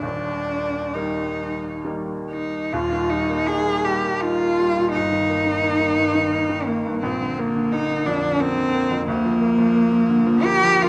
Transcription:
0.03 D#1 D#2 D4
0.95 D#3 G3 A#3 D#4
1.85 D#3 G3 A#3
2.31 D#4
2.73 D#1 D#2 F4
2.92 D#3
3.10 G3 D#4
3.29 A#3
3.47 D#4 G#4
3.67 A#3
3.85 G3 G4
4.05 A#3
4.21 D#4 F4
4.42 A#3
4.60 G3
4.78 A#2
4.93 G1 D#4
5.12 D#3
5.29 A#3
5.46 D#3
5.63 A#3
5.80 D#3
5.98 G2
6.15 D#3
6.32 A#3
6.49 D#3
6.67 A#3
6.86 G2
7.03 A#1 C4
7.21 D3
7.39 A#3
7.56 D3
7.73 A#3 D#4
7.90 D3
8.06 F2 D4
8.23 D3
8.40 A#3 C4
8.57 D3
8.74 A#3
8.90 F2
9.08 D2 A#3
9.24 F3
9.41 A#3
9.58 F3
9.75 A#3
9.92 F3
10.09 D3
10.27 F3
10.44 A#3 G4
10.64 F3
10.83 A#3 F4

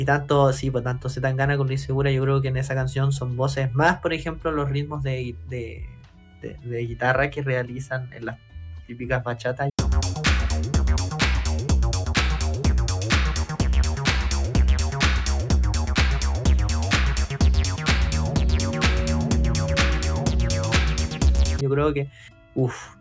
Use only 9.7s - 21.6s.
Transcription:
9.79 D#2, kick, closed hi-hat
9.92 D#2, closed hi-hat
10.03 F#2, open hi-hat
10.16 D#3, closed hi-hat
10.26 D#2, kick, clap, closed hi-hat
10.40 D#2, closed hi-hat
10.50 D#2, open hi-hat
10.63 D#3, closed hi-hat
10.74 C#2, kick, closed hi-hat
10.87 D#2, closed hi-hat
10.98 F#2, open hi-hat
11.11 D#3, closed hi-hat
11.21 D#2, kick, clap, closed hi-hat
11.35 F#2, closed hi-hat
11.45 D#2, open hi-hat
11.59 D#3, closed hi-hat
11.69 D#2, kick, closed hi-hat
11.83 A#2, closed hi-hat
11.93 F#2, open hi-hat
12.06 D#2, closed hi-hat
12.17 D#2, kick, clap, closed hi-hat
12.30 D#3, closed hi-hat
12.41 D#2, open hi-hat
12.54 D#3, closed hi-hat
12.64 D#2, kick, closed hi-hat
12.78 A#2, closed hi-hat
12.88 F#2, open hi-hat
13.02 A#2, open hi-hat
13.12 D#2, kick, clap, closed hi-hat
13.25 D#3, closed hi-hat
13.36 D#2, open hi-hat
13.49 D#3, closed hi-hat
13.60 C#2, kick, closed hi-hat
13.73 C#2, closed hi-hat
13.84 D#2, open hi-hat
13.97 C#3, closed hi-hat
14.07 C#2, kick, clap, closed hi-hat
14.21 C#2, closed hi-hat
14.31 C#2, open hi-hat
14.44 C#3, closed hi-hat
14.55 B1, kick, closed hi-hat
14.68 C#2, closed hi-hat
14.79 D#2, open hi-hat
14.92 C#3, closed hi-hat
15.02 C#2, kick, clap, closed hi-hat
15.16 E2, closed hi-hat
15.26 C#2, open hi-hat
15.40 C#3, closed hi-hat
15.50 C#2, kick, closed hi-hat
15.63 G#2, closed hi-hat
15.74 D#2, open hi-hat
15.87 C#2, closed hi-hat
15.98 C#2, kick, clap, closed hi-hat
16.11 C#3, closed hi-hat
16.22 C#2, open hi-hat
16.35 C#3, closed hi-hat
16.45 C#2, kick, closed hi-hat
16.59 G#2, closed hi-hat
16.69 D#2, open hi-hat
16.82 G#2, open hi-hat
16.93 C#2, kick, clap, closed hi-hat
17.06 C#3, closed hi-hat
17.17 C#2, open hi-hat
17.30 C#3, closed hi-hat
17.41 D#2 D#3 A#3 F#4 C#5, kick, closed hi-hat
17.54 D#2, closed hi-hat
17.64 F#2, open hi-hat
17.78 D#3, closed hi-hat
17.88 D#2, kick, clap, closed hi-hat
18.02 D#2, closed hi-hat
18.12 D#2, open hi-hat
18.25 D#3, closed hi-hat
18.36 C#2, kick, closed hi-hat
18.49 D#2, closed hi-hat
18.60 F#2, open hi-hat
18.73 D#3, closed hi-hat
18.83 D#2, kick, clap, closed hi-hat
18.97 F#2, closed hi-hat
19.07 D#2, open hi-hat
19.21 D#3, closed hi-hat
19.31 D#2, kick, closed hi-hat
19.44 A#2, closed hi-hat
19.55 F#2, open hi-hat
19.68 D#2, closed hi-hat
19.79 D#2, kick, clap, closed hi-hat
19.92 D#3, closed hi-hat
20.03 D#2, open hi-hat
20.16 D#3, closed hi-hat
20.26 D#2, kick, closed hi-hat
20.40 A#2, closed hi-hat
20.50 F#2, open hi-hat
20.63 A#2, open hi-hat
20.74 D#2, kick, clap, closed hi-hat
20.87 D#3, closed hi-hat
20.98 D#2, open hi-hat
21.11 D#3, closed hi-hat
21.22 C#2 C#3 B3 E4 C#5, kick, closed hi-hat
21.35 C#2, closed hi-hat
21.45 D#2, open hi-hat

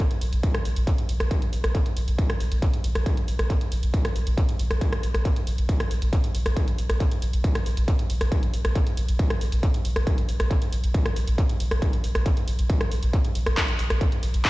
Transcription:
0.11 closed hi-hat
0.21 A#1, open hi-hat
0.33 A#1, closed hi-hat
0.43 kick, closed hi-hat
0.54 cross-stick, closed hi-hat
0.65 A#1, open hi-hat
0.76 A#1, closed hi-hat
0.87 kick, closed hi-hat
0.98 closed hi-hat
1.09 A#1, open hi-hat
1.20 A#1, cross-stick, closed hi-hat
1.31 kick, closed hi-hat
1.42 closed hi-hat
1.53 A#1, open hi-hat
1.64 A#1, cross-stick, closed hi-hat
1.75 kick, closed hi-hat
1.86 closed hi-hat
1.97 A#1, open hi-hat
2.08 A#1, closed hi-hat
2.19 kick, closed hi-hat
2.30 cross-stick, closed hi-hat
2.40 A#1, open hi-hat
2.51 A#1, closed hi-hat
2.62 kick, closed hi-hat
2.73 closed hi-hat
2.84 A#1, open hi-hat
2.95 A#1, cross-stick, closed hi-hat
3.06 kick, closed hi-hat
3.17 closed hi-hat
3.28 A#1, open hi-hat
3.39 A#1, cross-stick, closed hi-hat
3.50 kick, closed hi-hat
3.61 closed hi-hat
3.72 A#1, open hi-hat
3.83 A#1, closed hi-hat
3.94 kick, closed hi-hat
4.05 cross-stick, closed hi-hat
4.16 A#1, open hi-hat
4.27 A#1, closed hi-hat
4.38 kick, closed hi-hat
4.49 closed hi-hat
4.59 A#1, open hi-hat
4.71 A#1, cross-stick, closed hi-hat
4.81 kick, closed hi-hat
4.93 cross-stick, closed hi-hat
5.03 A#1, open hi-hat
5.14 A#1, cross-stick, closed hi-hat
5.25 kick, closed hi-hat
5.36 closed hi-hat
5.47 A#1, open hi-hat
5.58 A#1, closed hi-hat
5.69 kick, closed hi-hat
5.80 cross-stick, closed hi-hat
5.91 A#1, open hi-hat
6.02 A#1, closed hi-hat
6.13 kick, closed hi-hat
6.24 closed hi-hat
6.35 A#1, open hi-hat
6.46 A#1, cross-stick, closed hi-hat
6.57 kick, closed hi-hat
6.68 closed hi-hat
6.78 A#1, open hi-hat
6.90 A#1, cross-stick, closed hi-hat
7.00 kick, closed hi-hat
7.11 closed hi-hat
7.22 A#1, open hi-hat
7.33 A#1, closed hi-hat
7.44 kick, closed hi-hat
7.55 cross-stick, closed hi-hat
7.66 A#1, open hi-hat
7.77 A#1, closed hi-hat
7.88 kick, closed hi-hat
7.99 closed hi-hat
8.10 A#1, open hi-hat
8.21 A#1, cross-stick, closed hi-hat
8.32 kick, closed hi-hat
8.43 closed hi-hat
8.54 A#1, open hi-hat
8.65 A#1, cross-stick, closed hi-hat
8.75 kick, closed hi-hat
8.87 closed hi-hat
8.97 A#1, open hi-hat
9.08 A#1, closed hi-hat
9.19 kick, closed hi-hat
9.30 cross-stick, closed hi-hat
9.41 A#1, open hi-hat
9.52 A#1, closed hi-hat
9.63 kick, closed hi-hat
9.74 closed hi-hat
9.85 A#1, open hi-hat
9.96 A#1, cross-stick, closed hi-hat
10.07 kick, closed hi-hat
10.18 closed hi-hat
10.29 A#1, open hi-hat
10.40 A#1, cross-stick, closed hi-hat
10.51 kick, closed hi-hat
10.62 closed hi-hat
10.73 A#1, open hi-hat
10.84 A#1, closed hi-hat
10.94 kick, closed hi-hat
11.06 cross-stick, closed hi-hat
11.16 A#1, open hi-hat
11.27 A#1, closed hi-hat
11.38 kick, closed hi-hat
11.49 closed hi-hat
11.60 A#1, open hi-hat
11.71 A#1, cross-stick, closed hi-hat
11.82 kick, closed hi-hat
11.93 closed hi-hat
12.04 A#1, open hi-hat
12.15 A#1, cross-stick, closed hi-hat
12.26 kick, closed hi-hat
12.37 closed hi-hat
12.48 A#1, open hi-hat
12.59 A#1, closed hi-hat
12.70 kick, closed hi-hat
12.81 cross-stick, closed hi-hat
12.91 A#1, open hi-hat
13.03 A#1, closed hi-hat
13.13 kick, closed hi-hat
13.25 closed hi-hat
13.35 A#1, open hi-hat
13.46 A#1, cross-stick, closed hi-hat
13.57 kick, clap, closed hi-hat
13.68 closed hi-hat
13.79 A#1, open hi-hat
13.90 A#1, cross-stick, closed hi-hat
14.01 kick, closed hi-hat
14.12 closed hi-hat
14.23 A#1, open hi-hat
14.34 A#1, closed hi-hat
14.45 kick, clap, closed hi-hat

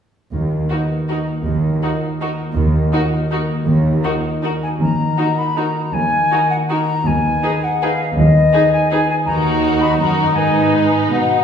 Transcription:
0.32 D#2 D#3
0.51 A#3
0.70 B3 D#4 F#4 A#4
0.90 A#3
1.08 D#4 F#4 A#4
1.27 A#3
1.45 D#2 D#3
1.63 D#4
1.82 D#4 F4 F#4 A#4
2.01 A#3
2.21 D#4 F#4 A#4
2.39 A#3
2.56 D#2 D#3
2.73 D#4
2.92 D#4 F4 F#4 A#4
3.11 A#3
3.30 D#4 F#4 A#4
3.49 A#3
3.66 D#2 D#3
3.84 D#4
4.03 D#4 F4 F#4 A#4
4.24 A#3
4.43 D#4 F#4 A#4
4.62 A#3 G#5
4.81 D#2 D#3 A#5
4.99 A#3
5.18 D#4 F#4 A#4
5.38 F#5 B5
5.56 D#4 F#4 A#4 A#5
5.76 F#4
5.93 D#2 D#3 G#5
6.12 A#3
6.31 D#4 F#4 A#4
6.50 F#5
6.69 D#4 F#4 A#4 A#5
6.88 F#4
7.06 D#2 D#3 G#5
7.24 B3
7.43 D#4 G#4 B4 D#5
7.63 F#5 G#5
7.82 D#4 G#4 B4 F5
8.01 D#5
8.18 D#2 D#3 D#5
8.35 B3
8.53 D#4 G#4 B4 D#5
8.72 G#5
8.91 D#4 G#4 B4 G#5
9.10 D#5 G#5
9.25 D#2 D#3 D#4 F#4 A#4 A#5
9.45 A#3
9.63 D#5
9.81 F#5 B5
9.98 F#2 D#4 F#4 A#4 A#5
10.19 D#5
10.35 G#2 D#4 B4 G#5
10.54 B3
10.72 D#5
10.91 B4
11.12 B2 D#5 F#5
11.31 D#4

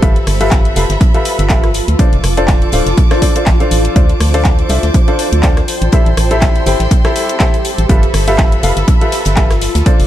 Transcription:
Already playing: G4 A4 A5 E6
0.02 G1 F4 G4 A4 B4 E5 B5, kick, closed hi-hat
0.16 closed hi-hat
0.22 B4
0.27 G1, cross-stick, open hi-hat
0.41 F4 G4 A4 B4 E5, closed hi-hat
0.51 kick, snare, clap, closed hi-hat
0.65 closed hi-hat
0.76 F1 F4 G4 A4 B4 F5, closed hi-hat, open hi-hat
0.90 G1, snare, closed hi-hat
1.01 kick, closed hi-hat
1.14 F4 G4 A4 B4 E5, closed hi-hat
1.25 closed hi-hat, open hi-hat
1.39 G1, closed hi-hat
1.49 F4 G4 A4 B4 E5, kick, snare, clap, closed hi-hat
1.64 cross-stick, snare, closed hi-hat
1.74 snare, closed hi-hat, open hi-hat
1.88 D2, closed hi-hat
1.99 D4 F4 A4 C5 D5 D6, kick, closed hi-hat
2.13 F1, closed hi-hat
2.24 F1, cross-stick, closed hi-hat, open hi-hat
2.37 D4 F4 A4 C5 D5, closed hi-hat
2.48 kick, snare, clap, closed hi-hat
2.62 C5, closed hi-hat
2.72 D1 D4 F4 A4 C5 F5, closed hi-hat, open hi-hat
2.86 F1 D5, snare, closed hi-hat
2.98 kick, closed hi-hat
3.11 D4 F4 A4 C5 D5, cross-stick, snare, closed hi-hat
3.22 D4 F4 A4 C5 D5, kick, closed hi-hat, open hi-hat
3.36 D4 F4 A4 C5 D5, closed hi-hat
3.46 A1, kick, snare, clap, closed hi-hat
3.60 D4 F4 A4 C5 F5, closed hi-hat
3.71 A1, closed hi-hat, open hi-hat
3.85 closed hi-hat
3.96 D2 D4 F4 A4 C5 D5 D6, kick, closed hi-hat
4.09 closed hi-hat
4.20 D2, cross-stick, open hi-hat
4.34 D4 F4 A4 C5 D5, closed hi-hat
4.45 kick, snare, clap, closed hi-hat
4.59 closed hi-hat
4.69 C2 D4 F4 A4 C5 E5, closed hi-hat, open hi-hat
4.83 D2, snare, closed hi-hat
4.94 kick, closed hi-hat
5.08 D4 F4 A4 C5 D5, closed hi-hat
5.19 closed hi-hat, open hi-hat
5.32 D2, closed hi-hat
5.43 D4 F4 A4 C5 D5, kick, snare, clap, closed hi-hat
5.57 cross-stick, snare, closed hi-hat
5.68 G4 A4 G5 C6, snare, closed hi-hat, open hi-hat
5.82 A1, closed hi-hat
5.92 E4 G4 A4 C5 E5, kick, closed hi-hat
6.06 A1, closed hi-hat
6.17 A1, cross-stick, closed hi-hat, open hi-hat
6.31 E4 G4 A4 C5 E5, closed hi-hat
6.41 kick, snare, clap, closed hi-hat
6.56 closed hi-hat
6.66 G1 E4 G4 A4 C5 G5 E6, closed hi-hat, open hi-hat
6.80 A1, snare, closed hi-hat
6.91 kick, closed hi-hat
7.05 E4 G4 A4 C5 E5, cross-stick, snare, closed hi-hat
7.16 closed hi-hat, open hi-hat
7.29 closed hi-hat
7.40 E4 G4 A4 C5 E5, kick, snare, clap, closed hi-hat
7.54 closed hi-hat
7.65 closed hi-hat, open hi-hat
7.78 A1, closed hi-hat
7.89 G1 F4 G4 A4 B4 E5 B5, kick, closed hi-hat
8.03 B4, closed hi-hat
8.14 G1, cross-stick, open hi-hat
8.28 F4 G4 A4 B4 E5, closed hi-hat
8.38 kick, snare, clap, closed hi-hat
8.52 closed hi-hat
8.63 F1 F4 G4 A4 B4 F5, closed hi-hat, open hi-hat
8.77 G1, snare, closed hi-hat
8.88 kick, closed hi-hat
9.01 F4 G4 A4 B4 E5, closed hi-hat
9.12 snare, closed hi-hat, open hi-hat
9.25 G1, snare, closed hi-hat
9.36 F4 G4 A4 B4 E5, kick, snare, clap, closed hi-hat
9.50 cross-stick, snare, closed hi-hat
9.61 snare, closed hi-hat, open hi-hat
9.75 D2, snare, closed hi-hat
9.86 D4 F4 A4 C5 D5 D6, kick, closed hi-hat
10.00 F1, open hi-hat

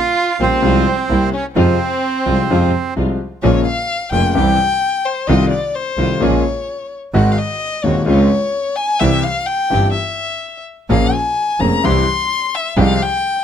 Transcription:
Already playing: F4 F5
0.39 A#1 A#2 C#3 G3 A#3 C4 F4 C5
0.62 C2 C3 F3 G#3 C4 F4
1.09 C2 C3 G3 A#3 C4 E4
1.33 C#4 C#5
1.55 F2 C3 F3 G#3 C4 F4
1.59 C5
2.25 C2 C3 F3 G#3 C4 F4
2.49 F2 C3 F3 G#3 C4 F4
2.96 C2 C3 F3 G#3 C4 F4
3.43 A#1 A#2 C#3 G#3 A#3 C#4 F4 G#4 C#5
3.66 F5
4.12 F1 F2 C#3 G#3 A#3 C#4 F4 G#4 G5
4.34 C2 C3 E3 G3 C4 E4 G4 G5
5.05 C5
5.27 C2 C3 D#3 A3 C4 D#4 F4 D#5
5.50 D5
5.75 C5
5.97 C2 C3 D#3 A3 C4 D#4 F4
6.20 A#1 A#2 C#3 G#3 A#3 C#4 F4 G#4 C#5
7.14 G#1 G#2 D#3 G#3 C4 F#4 F#5
7.32 F5
7.38 D#5
7.83 D#1 D#2 D#3 G#3 C4 F#4 C#5
8.06 C#2 C#3 G#3 C4 C#4 F4 C#5
8.76 G#5
9.00 C2 C3 E3 G3 C4 E4 G4 E5
9.23 F5
9.46 G5
9.70 G1 G2 E3 G3 C4 E4 G4
9.93 E5
10.89 A#1 A#2 F3 A#3 C#4 G#4 F5
11.13 G#5
11.59 F1 F2 F3 A#3 C#4 G#4 A#5
11.83 C2 C3 E3 G3 C4 E4 G4 C6
12.55 E5
12.76 C2 C3 F3 G#3 C4 F4 G4 F5
13.02 G5

